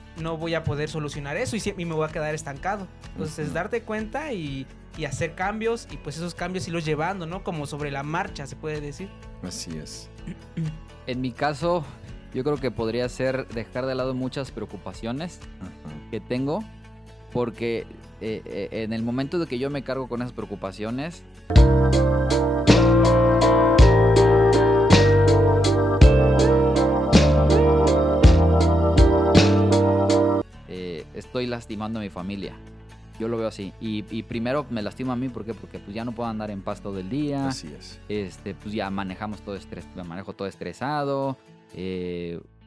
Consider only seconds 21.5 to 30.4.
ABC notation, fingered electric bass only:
X:1
M:12/8
L:1/8
Q:3/8=54
K:Cmix
V:1 name="Fingered electric bass" clef=bass
C,,3 B,,,3 A,,,3 G,,,3 | C,,3 D,,3 E,,3 G,,3 |]